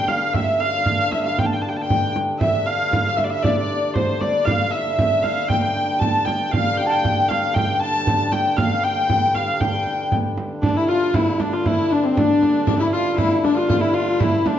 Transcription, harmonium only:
Already playing: G2 D3
2.41 G2 D3
6.52 G2 D3
10.65 G2 D3

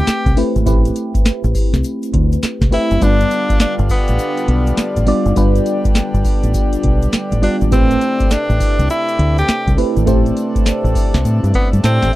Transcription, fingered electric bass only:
0.07 muted fingered electric bass stroke
0.26 C2
0.56 G#1
0.67 A1
1.15 muted fingered electric bass stroke
1.44 A1
1.73 C2
2.14 D2
2.43 muted fingered electric bass stroke
2.61 C2
2.91 F#1
3.02 G1
3.50 muted fingered electric bass stroke
3.79 G1
4.09 A1
4.48 B1
4.78 muted fingered electric bass stroke
4.96 A1
5.26 F#1
5.37 G1
5.85 muted fingered electric bass stroke
6.14 G1
6.43 A1
6.84 B1
7.13 muted fingered electric bass stroke
7.32 A1
7.61 G#1
7.72 A1
8.20 muted fingered electric bass stroke
8.49 A1
8.79 C2
9.19 D2
9.48 muted fingered electric bass stroke
9.67 C2
9.96 G#1
10.07 A1
10.56 muted fingered electric bass stroke
10.84 A1
11.14 C2
11.25 A2
11.44 G2
11.73 G2
11.84 A2
12.02 A1

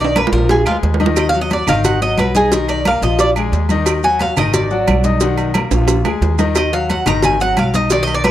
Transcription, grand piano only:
Already playing: D#5
0.16 A#3 A#4 A#5
0.33 F3 F4 F5
0.66 G#3 G#4 G#5
1.00 D#3 D#4 D#5
1.33 F#3 F#4 F#5
1.67 D#3 D#4 D#5
2.01 F#3 F#4 F#5
2.35 D#4 D#5 D#6
2.52 D#3 D#4 D#5
2.86 A#3 A#4 A#5
3.03 F3 F4 F5
3.36 G#3 G#4 G#5
3.70 D#3 D#4 D#5
4.04 F#3 F#4 F#5
4.37 D#3 D#4 D#5
4.71 F#3 F#4 F#5
5.04 D#4 D#5 D#6
5.22 D#3 D#4 F#5
5.56 A#3 A#4 A#5
5.72 F3 F4 F5
6.05 G#3 G#4 G#5
6.39 D#3 D#4 D#5
6.73 F#3 F#4 F#5
7.06 D#3 D#4 D#5
7.40 F#3 F#4 F#5
7.74 D#4 D#5 D#6
7.91 D#3 D#4 D#5
8.24 A#3 A#4 A#5

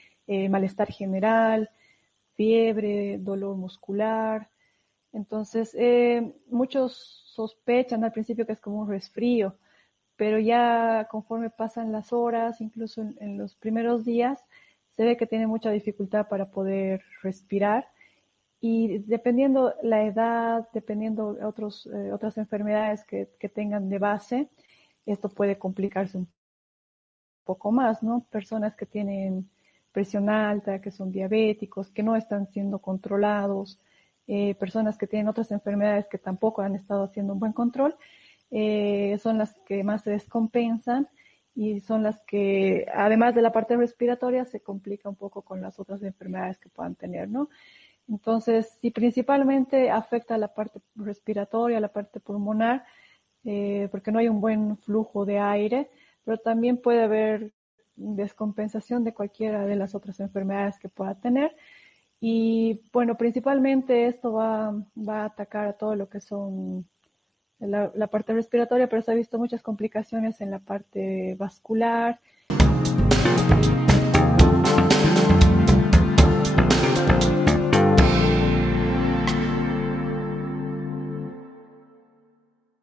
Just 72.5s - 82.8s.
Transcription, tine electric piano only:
72.60 C3 F3 A#3 D#4 G#4
73.36 C3 F3 A#3 D#4 G#4
73.88 D#5
74.13 C3 F3 A#3 D#4 G#4 G5
74.38 D3 G3 C4 F4 A4
74.63 D3 G3 C4 F4 A4
75.15 D3 G3 C4 F4 A4
76.18 D3 G3 C4 F4 A4
76.95 D3 G3 C4 F4 C5
77.47 D5
77.73 D3 G3 C4 F4 A4 F5
77.97 D3 G3 C4 F4 A4

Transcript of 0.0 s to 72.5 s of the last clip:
eh, malestar general, fiebre, dolor muscular. Entonces, eh, muchos sospechan al principio que es como un resfrío pero ya conforme pasan las horas, incluso en, los primeros días, se ve que tiene mucha dificultad para poder respirar y dependiendo la edad, dependiendo otros, eh, otras enfermedades que, que, tengan de base, esto puede complicarse un poco más, ¿no? Personas que tienen presión alta, que son diabéticos, que no están siendo controlados, eh, personas que tienen otras enfermedades que tampoco han estado haciendo un buen control, eh, son las que más se descompensan y son las que, además de la parte respiratoria, se complica un poco con las otras enfermedades que puedan tener, ¿no? Entonces, si principalmente afecta a la parte respiratoria, la parte pulmonar, eh, porque no hay un buen flujo de aire, pero también puede haber descompensación de cualquiera de las otras enfermedades que pueda tener. Y bueno, principalmente esto va, va a atacar a todo lo que son la, parte respiratoria, pero se ha visto muchas complicaciones en la parte vascular,